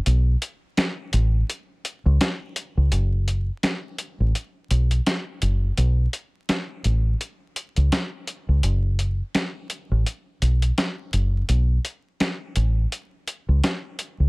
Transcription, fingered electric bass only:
X:1
M:4/4
L:1/16
Q:"Swing 16ths" 1/4=84
K:A
V:1 name="Fingered electric bass" clef=bass
B,,,2 z4 A,,,2 z3 C,, z3 C,, | F,,,4 z3 A,,, z2 B,,,2 z2 F,,,2 | B,,,2 z4 A,,,2 z3 C,, z3 C,, | F,,,4 z3 A,,, z2 B,,,2 z2 F,,,2 |
B,,,2 z4 A,,,2 z3 C,, z3 C,, |]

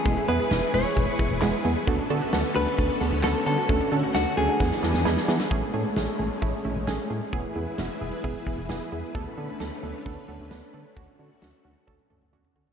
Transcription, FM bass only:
X:1
M:4/4
L:1/16
Q:1/4=132
K:A
V:1 name="FM bass" clef=bass
E,,, z E,, z E,,, z E,,, z E,,, z E,,, E,,, E,,, z E,, z | D,, z D, z D,, z D,, z D,, z D,, D,, D,, z D, z | D,, z D, z D,, z D,, z E,, z E,, E,, E,, z E, z | A,,, z A,, z A,,, z A,,, z A,,, z A,,, A,,, A,,, z A,, z |
E,,, z E,, z E,,, z E,,, z E,,, z E,,, E,,, E,,, z E,, z | D,, z D, z D,, z D,, z D,, z D,, D,, D,, z D, z | D,, z D, z D,, z D,, z D,, z D,, D,, D,, z D, z |]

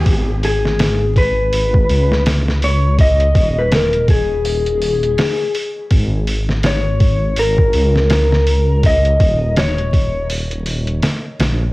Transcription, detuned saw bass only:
X:1
M:4/4
L:1/8
Q:"Swing 16ths" 1/4=82
K:G#m
V:1 name="Detuned saw bass" clef=bass
G,,,4 G,,, C,,3- | C,, D,,,4- D,,, z2 | G,,,4 G,,, C,,3- | C,, D,,,4- D,,, z A,,, |]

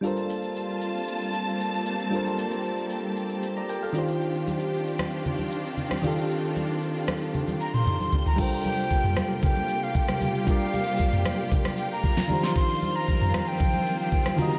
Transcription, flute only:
X:1
M:4/4
L:1/16
Q:1/4=115
K:Gm
V:1 name="Flute"
z16 | z16 | z16 | z8 z2 b c'4 b |
g8 g3 f g3 g | f8 z2 g b4 c' | c'3 b4 g4 g3 b2 |]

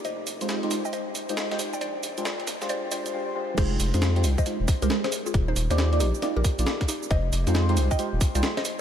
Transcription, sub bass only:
X:1
M:4/4
L:1/16
Q:"Swing 16ths" 1/4=136
K:Fdor
V:1 name="Sub bass" clef=bass
F,,,2 F,,, F,,3 C,, z2 E,,, z C,, z4 | B,,,2 B,,, B,,3 F,,, z2 A,,, z F,,, z4 | F,,,2 F,,, F,,3 C,, z2 E,,, z C,, z4 | E,,,2 E,,, E,,3 B,,, z2 B,,, z B,,, z4 |
F,,,2 F,,, F,,3 C,, z2 E,,, z C,, z4 |]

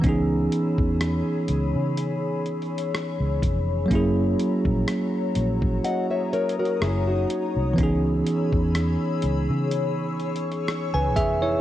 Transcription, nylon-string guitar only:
X:1
M:4/4
L:1/16
Q:"Swing 16ths" 1/4=62
K:C#dor
V:1 name="Nylon-string guitar"
z16 | z8 [df] [ce] [Ac] [FA] [EG] [DF]3 | z16 |]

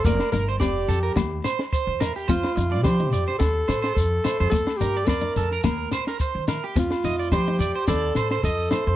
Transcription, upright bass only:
X:1
M:4/4
L:1/16
Q:"Swing 16ths" 1/4=107
K:Fmix
V:1 name="Upright bass" clef=bass
F,,, z G,,,2 F,,,2 F,,2 E,,2 z3 =E,,2 z | F,, z F,,2 F,2 F,, z E,,2 A,,2 F,,2 z F,, | F,, z G,,2 F,,2 F,,2 E,,2 z3 E,2 z | F,, z F,,2 F,2 F,, z E,,2 A,,2 F,,2 z F,, |]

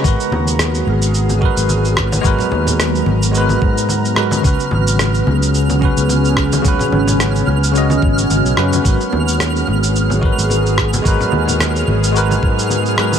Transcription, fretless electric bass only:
X:1
M:4/4
L:1/16
Q:"Swing 16ths" 1/4=109
K:G#dor
V:1 name="Fretless electric bass" clef=bass
G,,, z D,,3 z G,,,4 z G,,,4 z | G,,, z D,,3 z G,,,3 z G,,4- G,, z | C,, z G,,,3 z C,,4 z C,,4 z | C,, z G,,,3 z C,,3 z G,,,2 G,,, B,,, F,, z |
G,,, z D,,3 z G,,,4 z G,,,4 z | G,,, z D,,3 z G,,,3 z G,,4- G,, z |]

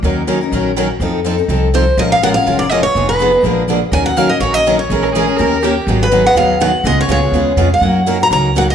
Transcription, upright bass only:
X:1
M:4/4
L:1/8
Q:"Swing" 1/4=247
K:Bbm
V:1 name="Upright bass" clef=bass
E,,4 B,,,4 | F,,4 C,,4 | B,,,4 F,,,4 | F,,,4 B,,,4 |
[K:Ebm] E,,4 B,,,4 | B,,,4 E,,4 | A,,,4 E,,4 | D,,2 D,,2 E,,2 F,,2 |
G,,4 D,,4 |]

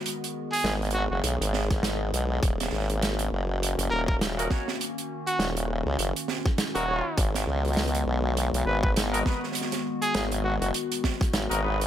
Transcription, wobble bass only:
X:1
M:4/4
L:1/16
Q:"Swing 16ths" 1/4=101
K:G#m
V:1 name="Wobble bass" clef=bass
z4 G,,,3 F,,, B,,, G,,,3 G,,,2 B,,,2 | D,,,2 G,,,4 F,,,3 F,,, D,,,4 z2 | z4 D,,,3 C,, F,,, z4 D,,,2 z | G,,,2 C,,4 B,,,3 B,,, G,,,4 z2 |
z4 G,,,3 F,,, z4 G,,, G,,,3 |]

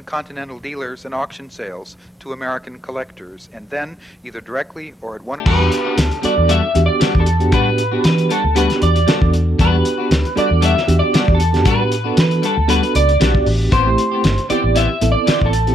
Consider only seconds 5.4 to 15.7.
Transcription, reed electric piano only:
X:1
M:4/4
L:1/16
Q:"Swing 16ths" 1/4=116
K:Em
V:1 name="Reed electric piano"
z [B,DFG]4 z [B,DFA]3 z [B,DFG]4 z [B,DFG]- | [B,DFG]2 z [B,DFG]4 z [B,DFG]3 z [B,DFA]4 | z [B,DFG]4 z [B,DFA]3 z [B,DFG]4 z [B,DFG]- | [B,DFG]2 z [B,DFA]4 z [B,DFA]3 z [B,DFG]4 |
z [A,CEG]4 z [B,CEG]3 z [B,CEA]4 z [B,CEG] |]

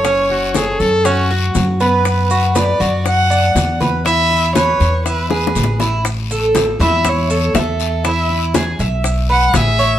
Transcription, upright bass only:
X:1
M:4/4
L:1/8
Q:1/4=120
K:A
V:1 name="Upright bass" clef=bass
F,,,3 F,,3 F,,2- | F,,3 F,,3 E,,2- | E,,3 E,,3 A,,,2- | A,,,3 E,,3 E,,2- |
E,,3 B,,,3 A,,,2 |]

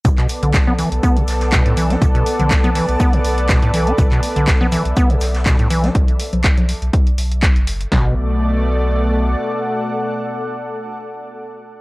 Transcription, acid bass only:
X:1
M:4/4
L:1/16
Q:"Swing 16ths" 1/4=122
K:Bm
V:1 name="Acid bass" clef=bass
B,, B,, z D, B,, B, E, z B, B,, z2 B,, A,, E, D | B,, B,, z D, B,, B, E, z B, B,, z2 B,, A,, E, D | B,, B,, z D, B,, B, E, z B, B,, z2 B,, A,, E, D | z16 |
B,,2 z12 z2 | z16 |]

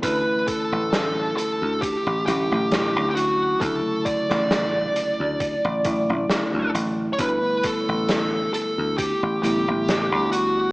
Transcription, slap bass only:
X:1
M:4/4
L:1/16
Q:"Swing 16ths" 1/4=67
K:D
V:1 name="Slap bass" clef=bass
D,, z2 A,,,3 z D,,2 A,,, A,,, A,,,2 D,,3 | D,, z2 A,,,3 z D,,2 A,,, A,,, A,,, z D,, A,,,2 | D,, z2 A,,,3 z D,,2 A,,, A,,, A,,,2 D,,3 |]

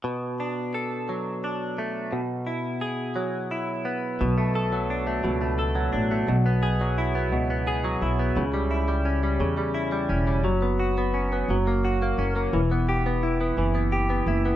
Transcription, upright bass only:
X:1
M:6/8
L:1/8
Q:3/8=58
K:Bm
V:1 name="Upright bass" clef=bass
z6 | z6 | B,,,3 C,,2 A,,, | B,,,3 C,,2 B,,, |
C,,3 E,,2 E,,, | F,,,3 F,,,2 F,,, | E,,,3 F,,,2 F,,, |]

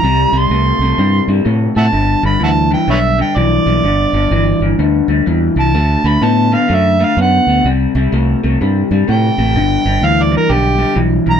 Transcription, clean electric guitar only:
X:1
M:4/4
L:1/8
Q:"Swing" 1/4=126
K:G
V:1 name="Clean electric guitar" clef=bass
[C,G,] [C,G,] [C,A,] [C,A,] [C,G,] [C,G,] [C,A,] [C,A,] | [G,,D,] [G,,D,] [G,,E,] [G,,E,] [G,,D,] [G,,D,] [G,,E,] [G,,E,] | [G,,D,] [G,,D,] [G,,E,] [G,,E,] [G,,D,] [G,,D,] [G,,E,] [G,,E,] | [D,A,] [D,A,] [D,B,] [D,B,] [D,A,] [D,A,] [D,B,] [D,B,] |
[C,G,] [C,G,] [C,A,] [C,A,] [C,G,] [C,G,] [C,A,] [C,A,] | [G,,D,] [G,,D,] [G,,E,] [G,,E,] [G,,D,] [G,,D,] [G,,E,] [G,,E,] |]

